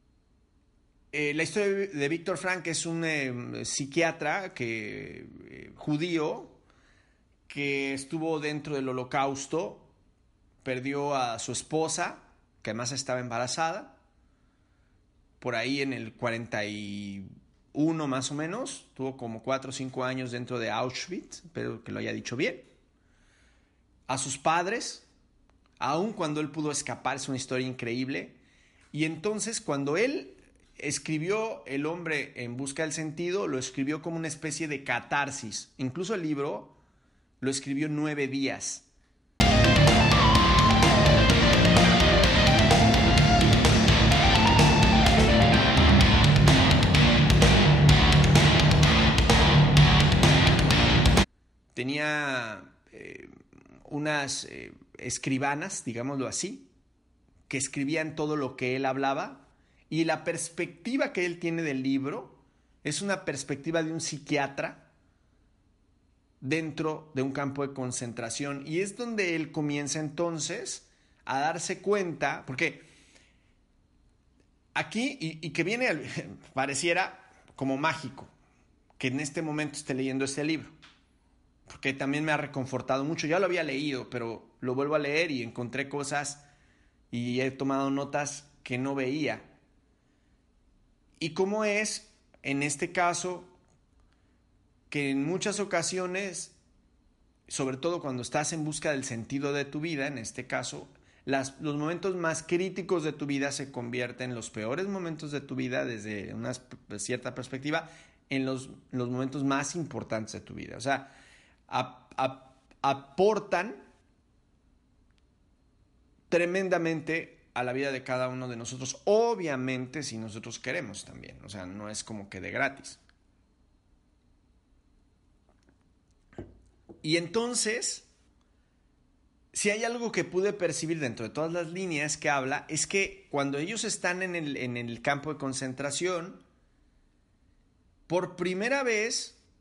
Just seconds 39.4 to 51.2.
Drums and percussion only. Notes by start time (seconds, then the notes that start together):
39.41 kick, crash
39.64 kick, crash
39.76 kick
39.87 snare, crash
40.11 kick, crash
40.35 kick, crash
40.58 kick, crash
40.71 kick
40.83 snare, crash
41.06 kick, crash
41.30 kick, crash
41.53 kick, crash
41.65 kick
41.77 snare, crash
42.00 kick, crash
42.24 kick, crash
42.47 kick, crash
42.59 kick
42.71 snare, crash
42.94 kick, crash
43.18 kick, crash
43.41 kick, crash
43.53 kick
43.65 snare, crash
43.88 kick, crash
44.12 kick, crash
44.35 kick, crash
44.47 kick
44.59 snare, crash
44.83 kick, crash
45.06 kick, snare
45.18 snare
45.42 high tom
45.54 mid tom
45.77 floor tom
45.89 floor tom
46.01 kick, china
46.24 kick
46.36 kick
46.48 snare, china
46.71 kick
46.83 kick
46.95 kick, china
47.30 kick
47.42 snare, china
47.89 kick, china
48.12 kick
48.24 kick
48.35 snare, china
48.60 kick
48.71 kick
48.83 kick, china
49.18 kick
49.30 snare, china
49.77 kick, china
50.00 kick
50.12 kick
50.23 snare, china
50.47 kick
50.59 kick
50.70 kick, china
51.06 kick
51.17 snare, china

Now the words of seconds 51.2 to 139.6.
Tenía eh, unas eh, escribanas, digámoslo así, que escribían todo lo que él hablaba. Y la perspectiva que él tiene del libro es una perspectiva de un psiquiatra dentro de un campo de concentración. Y es donde él comienza entonces a darse cuenta, porque aquí, y, que viene, pareciera como mágico, que en este momento esté leyendo este libro, porque también me ha reconfortado mucho, ya lo había leído, pero lo vuelvo a leer y encontré cosas y he tomado notas que no veía. Y cómo es, en este caso, que en muchas ocasiones, sobre todo cuando estás en busca del sentido de tu vida, en este caso, los momentos más críticos de tu vida se convierten en los peores momentos de tu vida desde una cierta perspectiva en los, los momentos más importantes de tu vida. O sea, aportan tremendamente a la vida de cada uno de nosotros, obviamente si nosotros queremos también, o sea, no es como que de gratis. Y entonces, si hay algo que pude percibir dentro de todas las líneas que habla, es que cuando ellos están en el, campo de concentración, por primera vez